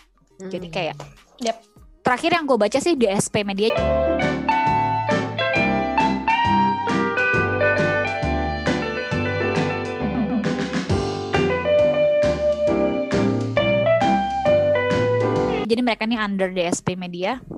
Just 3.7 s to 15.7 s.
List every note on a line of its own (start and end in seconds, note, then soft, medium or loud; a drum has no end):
3.75 4.48 D2 medium
3.75 3.99 D3 medium
3.75 3.99 A3 medium
3.75 4.00 C4 medium
3.75 3.99 F#4 medium
3.75 4.00 A4 medium
3.75 4.17 C5 medium
3.75 4.19 C5 medium
3.75 4.19 E5 medium
3.75 kick soft
3.75 open hi-hat soft
4.05 4.62 F#3 medium
4.05 4.63 C4 medium
4.05 4.63 D4 medium
4.05 4.63 E4 medium
4.19 4.33 D3 medium
4.19 4.33 A3 medium
4.19 4.34 C4 medium
4.19 4.34 F#4 medium
4.19 4.34 A4 medium
4.19 4.33 D5 medium
4.19 4.30 D5 medium
4.19 4.28 F#5 medium
4.19 snare medium
4.19 closed hi-hat medium
4.48 5.05 E5 medium
4.48 5.06 F#5 medium
4.48 5.11 A5 loud
4.48 open hi-hat soft
4.65 5.37 A1 medium
4.65 4.88 D3 medium
4.65 4.88 A3 medium
4.65 4.88 C4 medium
4.65 4.89 F#4 medium
4.65 4.89 A4 medium
4.65 kick soft
4.65 open hi-hat soft
5.09 5.22 D3 medium
5.09 5.22 A3 medium
5.09 5.22 C4 medium
5.09 5.23 F#4 medium
5.09 5.22 A4 medium
5.09 5.19 A4 medium
5.09 5.23 A4 medium
5.09 5.17 D5 medium
5.09 snare medium
5.09 closed hi-hat medium
5.39 5.53 C5 medium
5.39 5.54 C5 medium
5.39 5.55 E5 loud
5.54 6.26 C2 medium
5.54 5.77 C3 medium
5.54 5.77 G3 medium
5.54 6.79 A#3 medium
5.54 5.77 A#3 medium
5.54 6.79 C4 medium
5.54 6.79 D4 medium
5.54 6.80 E4 medium
5.54 5.77 E4 medium
5.54 5.77 G4 medium
5.54 5.96 D5 medium
5.54 5.97 E5 medium
5.54 5.96 G5 medium
5.54 kick soft
5.54 open hi-hat soft
5.98 6.11 C3 medium
5.98 6.11 G3 medium
5.98 6.12 A#3 medium
5.98 6.12 E4 medium
5.98 6.12 G4 medium
5.98 6.12 E5 medium
5.98 6.08 E5 medium
5.98 6.06 A5 medium
5.98 snare medium
5.98 closed hi-hat medium
6.28 6.84 G5 medium
6.28 6.85 G5 medium
6.28 6.90 A#5 loud
6.28 open hi-hat soft
6.44 7.16 G2 medium
6.44 6.66 C3 medium
6.44 6.67 G3 medium
6.44 6.67 A#3 medium
6.44 6.67 E4 medium
6.44 6.67 G4 medium
6.44 kick soft
6.44 open hi-hat soft
6.87 7.00 C3 medium
6.87 7.01 G3 medium
6.87 7.01 A#3 medium
6.87 7.01 E4 medium
6.87 7.15 G4 medium
6.87 7.16 G4 medium
6.87 7.01 G4 medium
6.87 7.17 A#4 medium
6.87 snare medium
6.87 closed hi-hat medium
7.16 7.58 G4 medium
7.16 7.60 G4 medium
7.16 7.61 B4 loud
7.16 open hi-hat soft
7.33 8.04 G1 medium
7.33 7.56 D3 medium
7.33 7.56 F3 medium
7.33 8.57 A3 medium
7.33 8.58 B3 medium
7.33 7.56 B3 medium
7.33 7.56 D4 medium
7.33 8.58 F4 medium
7.33 8.58 G4 medium
7.33 7.56 G4 medium
7.33 kick soft
7.33 open hi-hat soft
7.61 7.76 A4 medium
7.61 7.77 B4 medium
7.61 7.75 D5 medium
7.76 7.90 D3 medium
7.76 7.90 F3 medium
7.76 7.90 B3 medium
7.76 7.90 D4 medium
7.76 7.90 G4 medium
7.76 8.04 A4 medium
7.76 8.05 B4 medium
7.76 8.06 D5 medium
7.76 snare medium
7.76 closed hi-hat soft
8.05 10.41 D5 medium
8.05 10.41 E5 medium
8.05 10.40 G5 medium
8.05 open hi-hat soft
8.22 8.93 D2 medium
8.22 8.44 D3 medium
8.22 8.45 F3 medium
8.22 8.45 B3 medium
8.22 8.45 D4 medium
8.22 8.45 G4 medium
8.22 kick soft
8.22 open hi-hat soft
8.66 8.78 D3 medium
8.66 8.79 F3 medium
8.66 8.79 B3 medium
8.66 8.79 D4 medium
8.66 8.79 G4 medium
8.66 8.81 B4 loud
8.66 snare medium
8.66 closed hi-hat medium
8.82 8.96 A4 medium
8.97 9.11 B4 medium
9.11 9.82 G1 medium
9.11 9.33 D3 medium
9.11 9.34 F3 medium
9.11 9.34 B3 medium
9.11 9.34 D4 medium
9.11 9.34 G4 medium
9.11 9.26 A4 medium
9.11 kick soft
9.11 open hi-hat soft
9.25 9.40 B4 loud
9.40 9.97 A3 medium
9.40 9.97 B3 medium
9.40 9.97 F4 medium
9.40 9.98 G4 medium
9.40 9.55 A4 medium
9.55 9.67 D3 medium
9.55 9.68 F3 medium
9.55 9.68 B3 medium
9.55 9.68 D4 medium
9.55 9.68 G4 medium
9.55 9.70 B4 medium
9.55 snare medium
9.55 closed hi-hat medium
9.70 9.85 A4 medium
9.85 10.72 B4 medium
9.85 open hi-hat soft
10.00 10.71 D2 medium
10.00 10.22 D3 medium
10.00 10.23 F3 medium
10.00 10.23 B3 medium
10.00 10.23 D4 medium
10.00 10.23 G4 medium
10.00 mid tom soft
10.15 mid tom medium
10.30 mid tom medium
10.44 10.56 D3 medium
10.44 10.56 F3 medium
10.44 10.56 B3 medium
10.44 10.57 D4 medium
10.44 10.57 G4 medium
10.44 snare medium
10.59 snare medium
10.74 snare medium
10.89 11.33 G2 medium
10.89 11.11 D3 medium
10.89 11.12 F3 medium
10.89 12.14 A3 medium
10.89 11.11 B3 medium
10.89 12.14 B3 medium
10.89 11.12 D4 medium
10.89 12.14 D4 soft
10.89 12.15 F4 medium
10.89 11.12 G4 medium
10.89 12.14 G4 medium
10.89 kick medium
10.89 crash medium
11.33 11.77 F2 medium
11.33 11.45 D3 medium
11.33 11.46 F3 medium
11.33 11.46 B3 medium
11.33 11.46 D4 medium
11.33 11.49 G4 medium
11.33 11.46 G4 medium
11.33 kick soft
11.33 snare medium
11.33 hi-hat pedal medium
11.33 ride medium
11.50 11.64 B4 medium
11.65 11.93 D5 medium
11.78 12.06 E2 medium
11.78 12.01 D3 medium
11.78 12.01 F3 medium
11.78 12.01 B3 medium
11.78 12.01 D4 medium
11.78 12.01 G4 medium
11.78 kick soft
11.78 ride medium
11.94 13.23 D5 medium
12.07 muted upright bass stroke soft
12.23 12.66 D2 medium
12.23 12.35 D3 medium
12.23 12.35 F3 medium
12.23 12.35 B3 medium
12.23 12.35 D4 medium
12.23 12.35 G4 medium
12.23 kick soft
12.23 snare medium
12.23 hi-hat pedal medium
12.23 ride medium
12.52 ride soft
12.67 12.95 C2 medium
12.67 12.90 C3 medium
12.67 12.90 G3 medium
12.67 12.94 A#3 medium
12.67 12.90 A#3 medium
12.67 12.94 C4 medium
12.67 12.94 D4 medium
12.67 12.94 E4 medium
12.67 12.90 E4 medium
12.67 12.94 G4 medium
12.67 12.90 G4 medium
12.67 kick soft
12.67 ride medium
12.96 muted upright bass stroke soft
13.11 13.55 A1 medium
13.11 13.24 C3 medium
13.11 13.24 G3 medium
13.11 13.38 A#3 medium
13.11 13.24 A#3 medium
13.11 13.38 C4 medium
13.11 13.39 D4 medium
13.11 13.24 E4 medium
13.11 13.39 E4 medium
13.11 13.24 G4 loud
13.11 13.39 G4 medium
13.11 kick soft
13.11 snare medium
13.11 hi-hat pedal medium
13.11 ride medium
13.41 ride medium
13.56 14.00 A#1 medium
13.56 13.79 C3 medium
13.56 13.79 G3 medium
13.56 13.79 A#3 medium
13.56 13.79 E4 medium
13.56 13.79 G4 medium
13.56 13.85 D5 loud
13.56 kick soft
13.86 14.01 E5 medium
14.01 14.45 C2 medium
14.01 14.13 C3 medium
14.01 14.13 G3 medium
14.01 14.13 A#3 medium
14.01 14.13 E4 medium
14.01 14.13 G4 medium
14.01 14.45 G5 medium
14.01 kick soft
14.01 snare medium
14.01 hi-hat pedal medium
14.01 ride medium
14.30 ride soft
14.45 14.89 G1 medium
14.45 14.68 D3 medium
14.45 14.68 F3 medium
14.45 14.68 B3 medium
14.45 14.69 D4 medium
14.45 14.69 G4 medium
14.45 14.74 D5 medium
14.45 kick soft
14.45 ride medium
14.75 15.62 B4 medium
14.91 15.34 A1 medium
14.91 15.03 D3 medium
14.91 15.03 F3 medium
14.91 15.03 B3 medium
14.91 15.03 D4 medium
14.91 15.03 G4 medium
14.91 kick soft
14.91 snare medium
14.91 hi-hat pedal medium
14.91 ride medium
15.20 15.65 A3 medium
15.20 15.65 B3 medium
15.20 15.65 D4 medium
15.20 15.65 F4 medium
15.20 15.65 G4 medium
15.20 ride medium
15.35 15.63 B1 medium
15.35 15.57 D3 medium
15.35 15.58 F3 medium
15.35 15.58 B3 medium
15.35 15.58 D4 medium
15.35 15.58 G4 medium
15.35 kick soft
15.35 ride medium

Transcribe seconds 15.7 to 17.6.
Jadi mereka ini under DSP Media